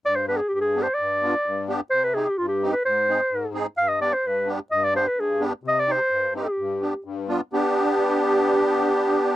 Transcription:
<<
  \new Staff \with { instrumentName = "Clarinet" } { \time 2/4 \tempo 4 = 128 d''16 c''16 b'16 aes'16 g'32 g'32 aes'8 c''16 | d''4. r8 | c''16 b'16 aes'16 g'16 f'16 g'8 b'16 | c''4. r8 |
f''16 ees''16 d''16 c''16 b'8 r8 | ees''16 d''16 c''16 b'16 aes'8 r8 | ees''16 d''16 c''4 g'8~ | g'4 r4 |
g'2~ | g'2 | }
  \new Staff \with { instrumentName = "Accordion" } { \time 2/4 r8 <b d' g'>16 r8. <b d' g'>16 r16 | r8 <b d' f'>16 r8. <b d' g'>16 r16 | r8 <c' ees' g'>16 r8. <c' ees' g'>16 r16 | r8 <c' ees' aes'>16 r8. <c' ees' aes'>16 r16 |
r8 <b d' g'>16 r8. <b d' g'>16 r16 | r8 <b d' g'>16 r8. <b d' g'>16 r16 | r8 <c' ees' g'>16 r8. <c' ees' g'>16 r16 | r8 <b d' g'>16 r8. <b d' f'>16 r16 |
<b d' g'>2~ | <b d' g'>2 | }
  \new Staff \with { instrumentName = "Accordion" } { \clef bass \time 2/4 g,4 g,4 | g,4 g,4 | c4 g,4 | aes,4 aes,4 |
g,4 g,4 | g,4 g,4 | c4 g,4 | g,4 g,4 |
r2 | r2 | }
>>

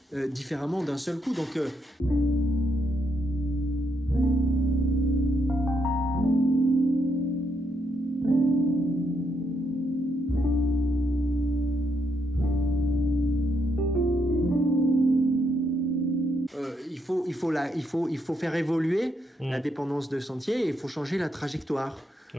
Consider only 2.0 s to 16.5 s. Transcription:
<<
  \new Staff \with { instrumentName = "Tine electric piano" } { \time 6/8 \key c \dorian \tempo 4. = 58 r2. | r2 f''16 g''16 bes''8 | r2. | r2. |
r2. | r2 <d' g'>16 <c' f'>8 <bes ees'>16~ | <bes ees'>16 r2 r8. | }
  \new Staff \with { instrumentName = "Tine electric piano" } { \time 6/8 \key c \dorian <c, ees g bes d'>2. | <c, ees g bes c' d'>2. | <f a c' d'>2. | <e f a c' d'>2. |
<c, ees g bes des' d'>2. | <c, ees g bes d'>2. | <f a c' d'>2. | }
>>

